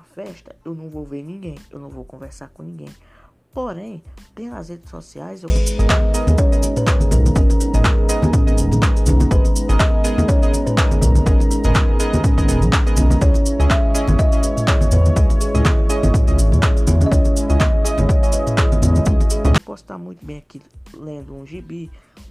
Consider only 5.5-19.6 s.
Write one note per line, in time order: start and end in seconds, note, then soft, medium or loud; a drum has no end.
5.50 13.17 G#3 medium
5.50 13.17 B3 medium
5.50 13.17 D#4 medium
5.50 5.91 B4 loud
5.50 13.17 A#5 medium
5.55 muted conga medium
5.55 cabasa soft
5.67 cabasa loud
5.79 5.86 G#1 loud
5.79 6.12 B3 medium
5.79 6.12 G#4 medium
5.79 6.12 A#4 medium
5.79 6.12 D#5 loud
5.79 cabasa soft
5.89 6.35 D#5 loud
5.89 kick loud
5.89 clap loud
5.89 muted conga soft
5.89 high conga medium
5.89 cabasa soft
6.14 6.49 B3 loud
6.14 6.49 G#4 medium
6.14 6.49 A#4 medium
6.14 6.49 D#5 loud
6.14 cabasa loud
6.27 6.35 D#2 medium
6.27 6.38 G#4 medium
6.27 muted conga medium
6.27 high conga loud
6.27 cabasa soft
6.38 6.51 C#4 medium
6.38 6.78 C#5 loud
6.38 kick loud
6.38 cabasa medium
6.52 6.63 B3 medium
6.52 6.63 G#4 medium
6.52 6.63 A#4 medium
6.52 6.63 D#5 loud
6.52 cabasa soft
6.63 6.75 F#4 medium
6.63 muted conga soft
6.63 cabasa medium
6.77 7.09 B4 loud
6.77 mid tom loud
6.77 cabasa soft
6.87 7.08 B3 medium
6.87 7.08 G#4 medium
6.87 7.08 A#4 medium
6.87 7.08 D#5 medium
6.87 kick loud
6.87 clap loud
6.87 cabasa medium
7.00 7.10 G#4 medium
7.00 high conga medium
7.00 cabasa soft
7.11 7.29 B1 loud
7.11 7.35 A#4 medium
7.11 mid tom medium
7.11 muted conga medium
7.11 high conga loud
7.11 cabasa medium
7.26 high conga medium
7.26 cabasa soft
7.36 7.45 G#1 loud
7.36 7.50 B3 medium
7.36 7.48 C#4 medium
7.36 7.50 G#4 medium
7.36 7.50 A#4 medium
7.36 9.03 A#4 medium
7.36 7.50 D#5 medium
7.36 kick loud
7.36 cabasa medium
7.50 muted conga medium
7.50 cabasa soft
7.60 7.73 D#4 loud
7.60 cabasa medium
7.74 7.81 G#1 loud
7.74 8.07 B3 medium
7.74 8.07 G#4 medium
7.74 8.07 A#4 medium
7.74 8.07 D#5 loud
7.74 mid tom medium
7.74 cabasa soft
7.84 7.92 D#4 loud
7.84 kick loud
7.84 clap loud
7.84 muted conga soft
7.84 high conga loud
7.84 cabasa medium
7.98 8.08 G#4 medium
8.09 8.44 B3 loud
8.09 8.44 G#4 medium
8.09 8.44 A#4 medium
8.09 8.44 D#5 loud
8.09 cabasa loud
8.22 8.30 D#2 medium
8.22 muted conga medium
8.22 high conga loud
8.22 cabasa soft
8.33 8.46 C#4 medium
8.33 kick loud
8.33 mid tom medium
8.33 cabasa medium
8.47 8.59 G#1 loud
8.47 8.58 B3 medium
8.47 8.58 G#4 medium
8.47 8.58 A#4 medium
8.47 8.58 D#5 loud
8.47 cabasa soft
8.58 8.73 D#1 medium
8.58 muted conga soft
8.58 cabasa loud
8.71 8.79 B1 medium
8.71 8.82 G#4 medium
8.71 mid tom loud
8.71 high conga medium
8.71 cabasa soft
8.82 9.03 B3 medium
8.82 8.95 D#4 loud
8.82 9.03 G#4 medium
8.82 9.03 A#4 medium
8.82 9.03 D#5 medium
8.82 kick loud
8.82 clap loud
8.82 cabasa medium
8.96 9.06 G#4 medium
8.96 cabasa soft
9.06 9.24 B1 medium
9.06 9.14 C#4 medium
9.06 muted conga soft
9.06 high conga loud
9.06 cabasa loud
9.20 9.30 G#3 medium
9.20 high conga loud
9.20 cabasa soft
9.31 9.41 G#1 loud
9.31 9.44 G#3 loud
9.31 9.45 B3 medium
9.31 9.45 G#4 medium
9.31 9.45 A#4 medium
9.31 9.81 B4 loud
9.31 9.45 D#5 medium
9.31 kick loud
9.31 cabasa medium
9.45 muted conga soft
9.45 cabasa soft
9.56 cabasa medium
9.69 9.77 G#1 loud
9.69 10.02 B3 loud
9.69 10.02 G#4 medium
9.69 10.02 A#4 medium
9.69 10.02 D#5 loud
9.69 cabasa soft
9.80 10.30 D#5 loud
9.80 kick loud
9.80 clap loud
9.80 muted conga soft
9.80 high conga medium
9.80 cabasa medium
10.04 10.39 B3 loud
10.04 10.39 G#4 medium
10.04 10.39 A#4 medium
10.04 10.39 D#5 loud
10.04 cabasa medium
10.18 10.25 D#2 medium
10.18 10.28 G#4 medium
10.18 muted conga medium
10.18 high conga loud
10.18 cabasa soft
10.28 10.41 C#4 medium
10.28 10.64 C#5 loud
10.28 kick loud
10.28 cabasa medium
10.43 10.53 B3 medium
10.43 10.53 G#4 medium
10.43 10.53 A#4 medium
10.43 10.53 D#5 loud
10.43 cabasa soft
10.53 10.66 F#4 medium
10.53 muted conga soft
10.53 cabasa medium
10.66 11.03 B4 loud
10.66 mid tom medium
10.66 cabasa soft
10.77 10.98 B3 medium
10.77 10.98 G#4 medium
10.77 10.98 A#4 medium
10.77 10.98 D#5 medium
10.77 kick loud
10.77 clap loud
10.77 cabasa medium
10.91 11.01 G#4 medium
10.91 high conga medium
10.91 cabasa soft
11.01 11.20 B1 loud
11.01 11.24 A#4 medium
11.01 mid tom medium
11.01 muted conga medium
11.01 high conga loud
11.01 cabasa loud
11.15 high conga loud
11.15 cabasa soft
11.26 11.36 G#1 loud
11.26 11.40 B3 medium
11.26 11.39 C#4 medium
11.26 11.40 G#4 medium
11.26 12.93 A#4 medium
11.26 11.40 A#4 medium
11.26 11.40 D#5 medium
11.26 kick loud
11.26 cabasa medium
11.40 muted conga medium
11.40 cabasa soft
11.51 11.63 D#4 loud
11.51 cabasa medium
11.64 11.72 G#1 loud
11.64 11.97 B3 medium
11.64 11.97 G#4 medium
11.64 11.97 A#4 medium
11.64 11.97 D#5 loud
11.64 mid tom medium
11.64 low conga medium
11.64 cabasa soft
11.75 kick loud
11.75 clap loud
11.75 muted conga soft
11.75 high conga medium
11.75 cabasa medium
11.89 11.98 G#4 medium
12.00 12.34 B3 loud
12.00 12.34 G#4 medium
12.00 12.34 A#4 medium
12.00 12.34 D#5 loud
12.00 cabasa loud
12.13 12.21 D#2 loud
12.13 muted conga soft
12.13 high conga loud
12.13 cabasa soft
12.24 12.36 C#4 medium
12.24 kick loud
12.24 mid tom medium
12.24 cabasa medium
12.38 12.50 G#1 loud
12.38 12.46 B3 medium
12.38 12.46 G#4 medium
12.38 12.46 A#4 medium
12.38 12.46 D#5 loud
12.38 kick medium
12.38 cabasa soft
12.48 12.63 D#1 medium
12.48 12.62 B3 medium
12.48 12.62 G#4 medium
12.48 12.62 A#4 medium
12.48 12.62 D#5 loud
12.48 muted conga soft
12.48 cabasa medium
12.62 12.69 B1 medium
12.62 12.72 G#4 medium
12.62 mid tom medium
12.62 high conga medium
12.62 cabasa soft
12.73 12.85 D#4 loud
12.73 kick loud
12.73 clap loud
12.73 cabasa medium
12.86 13.19 B3 medium
12.86 12.96 G#4 medium
12.86 13.19 G#4 medium
12.86 13.19 A#4 medium
12.86 13.19 D#5 loud
12.86 cabasa soft
12.97 13.15 B1 medium
12.97 13.05 C#4 medium
12.97 muted conga medium
12.97 high conga loud
12.97 cabasa medium
13.10 13.20 G#3 medium
13.10 high conga loud
13.10 cabasa soft
13.21 13.31 C#2 loud
13.21 19.58 G#3 medium
13.21 13.35 C#4 medium
13.21 13.34 C#4 loud
13.21 19.58 C#4 medium
13.21 13.35 E4 medium
13.21 19.58 E4 medium
13.21 13.35 G#4 medium
13.21 17.08 C#5 medium
13.21 13.67 C#5 loud
13.21 13.35 D#5 medium
13.21 kick loud
13.21 cabasa medium
13.34 muted conga medium
13.34 cabasa soft
13.46 cabasa medium
13.60 13.67 C#2 medium
13.60 13.92 C#4 medium
13.60 13.92 E4 medium
13.60 13.92 G#4 medium
13.60 13.92 D#5 loud
13.60 cabasa soft
13.70 14.21 E5 loud
13.70 kick loud
13.70 clap loud
13.70 muted conga soft
13.70 high conga medium
13.70 cabasa soft
13.94 14.29 C#4 loud
13.94 14.29 E4 medium
13.94 14.29 G#4 medium
13.94 14.29 D#5 loud
13.94 cabasa loud
14.08 14.16 G#1 medium
14.08 14.19 C#5 medium
14.08 muted conga medium
14.08 high conga loud
14.08 cabasa soft
14.19 14.31 F#4 medium
14.19 14.64 D#5 loud
14.19 kick loud
14.19 cabasa medium
14.32 14.43 C#4 medium
14.32 14.43 E4 medium
14.32 14.43 G#4 medium
14.32 14.43 D#5 medium
14.32 cabasa soft
14.43 14.56 B4 medium
14.43 muted conga soft
14.43 cabasa medium
14.57 mid tom medium
14.57 cabasa soft
14.68 14.88 C#4 medium
14.68 14.88 E4 medium
14.68 14.88 G#4 medium
14.68 14.80 G#4 medium
14.68 14.93 C#5 medium
14.68 14.88 D#5 medium
14.68 kick loud
14.68 clap loud
14.68 cabasa medium
14.81 14.91 C#5 medium
14.81 high conga medium
14.81 cabasa soft
14.91 15.10 E2 loud
14.91 15.86 B4 medium
14.91 mid tom medium
14.91 muted conga soft
14.91 high conga loud
14.91 cabasa medium
15.05 high conga medium
15.05 cabasa soft
15.16 15.26 C#2 loud
15.16 15.30 C#4 medium
15.16 15.30 E4 medium
15.16 15.29 F#4 medium
15.16 15.30 G#4 medium
15.16 15.30 D#5 medium
15.16 kick loud
15.16 cabasa medium
15.30 muted conga medium
15.30 cabasa soft
15.41 15.53 G#4 loud
15.41 cabasa medium
15.54 15.62 C#2 medium
15.54 15.87 C#4 medium
15.54 15.87 E4 medium
15.54 15.87 G#4 medium
15.54 15.87 D#5 loud
15.54 mid tom medium
15.54 cabasa soft
15.65 15.73 G#4 loud
15.65 kick loud
15.65 clap loud
15.65 muted conga soft
15.65 high conga medium
15.65 cabasa medium
15.79 15.89 C#5 medium
15.89 16.24 C#4 loud
15.89 16.24 E4 medium
15.89 16.25 G#4 medium
15.89 16.25 D#5 loud
15.89 cabasa medium
16.03 16.11 G#1 medium
16.03 muted conga medium
16.03 high conga loud
16.03 cabasa soft
16.14 16.26 F#4 medium
16.14 kick loud
16.14 mid tom medium
16.14 cabasa medium
16.28 16.40 C#2 loud
16.28 16.39 C#4 medium
16.28 16.39 E4 medium
16.28 16.39 G#4 medium
16.28 16.39 D#5 loud
16.28 cabasa soft
16.38 16.54 G#1 medium
16.38 muted conga soft
16.38 cabasa loud
16.52 16.60 E2 medium
16.52 16.62 C#5 medium
16.52 mid tom medium
16.52 high conga medium
16.52 cabasa soft
16.62 16.83 C#4 medium
16.62 16.83 E4 medium
16.62 16.75 G#4 loud
16.62 16.83 G#4 medium
16.62 16.83 D#5 medium
16.62 kick loud
16.62 clap loud
16.62 cabasa medium
16.76 16.86 C#5 medium
16.76 cabasa soft
16.87 17.05 E2 medium
16.87 16.95 F#4 medium
16.87 muted conga medium
16.87 high conga loud
16.87 cabasa medium
17.01 17.10 C#4 medium
17.01 high conga loud
17.01 cabasa soft
17.06 17.12 D#5 medium
17.11 17.21 C#2 loud
17.11 17.24 C#4 loud
17.11 17.26 C#4 medium
17.11 17.26 E4 medium
17.11 17.26 G#4 medium
17.11 17.62 C#5 loud
17.11 17.26 D#5 medium
17.11 19.58 D#5 medium
17.11 kick loud
17.11 cabasa medium
17.25 muted conga medium
17.25 cabasa soft
17.36 cabasa medium
17.50 17.57 C#2 loud
17.50 17.82 C#4 medium
17.50 17.82 E4 medium
17.50 17.82 G#4 medium
17.50 17.82 D#5 loud
17.50 cabasa soft
17.60 18.00 D#5 loud
17.60 kick loud
17.60 clap loud
17.60 muted conga soft
17.60 high conga medium
17.60 cabasa soft
17.84 18.20 C#4 loud
17.84 18.20 E4 medium
17.84 18.20 G#4 medium
17.84 18.20 D#5 loud
17.84 cabasa medium
17.98 18.06 G#1 medium
17.98 19.58 C#5 loud
17.98 18.09 C#5 medium
17.98 muted conga medium
17.98 high conga medium
17.98 cabasa soft
18.09 18.22 F#4 medium
18.09 kick loud
18.09 cabasa medium
18.23 18.34 C#4 medium
18.23 18.34 E4 medium
18.23 18.34 G#4 medium
18.23 18.34 D#5 loud
18.23 cabasa soft
18.32 18.46 B4 medium
18.32 muted conga soft
18.32 cabasa medium
18.47 mid tom medium
18.47 cabasa soft
18.58 18.78 C#4 medium
18.58 18.78 E4 medium
18.58 18.78 G#4 medium
18.58 18.70 G#4 medium
18.58 18.78 D#5 medium
18.58 kick loud
18.58 clap loud
18.58 cabasa soft
18.72 18.81 C#5 medium
18.72 high conga medium
18.72 cabasa soft
18.82 19.00 E2 loud
18.82 mid tom medium
18.82 muted conga soft
18.82 high conga loud
18.82 cabasa medium
18.95 high conga medium
18.95 cabasa soft
19.05 19.16 C#2 loud
19.05 19.21 C#4 medium
19.05 19.21 E4 medium
19.05 19.19 F#4 medium
19.05 19.21 G#4 medium
19.05 19.21 D#5 medium
19.05 kick loud
19.05 cabasa medium
19.20 muted conga medium
19.20 cabasa soft
19.30 19.44 G#4 loud
19.30 cabasa loud
19.45 19.52 C#2 loud
19.45 19.58 C#4 medium
19.45 19.58 E4 medium
19.45 19.58 G#4 medium
19.45 19.58 D#5 loud
19.45 mid tom medium
19.45 low conga medium
19.45 cabasa soft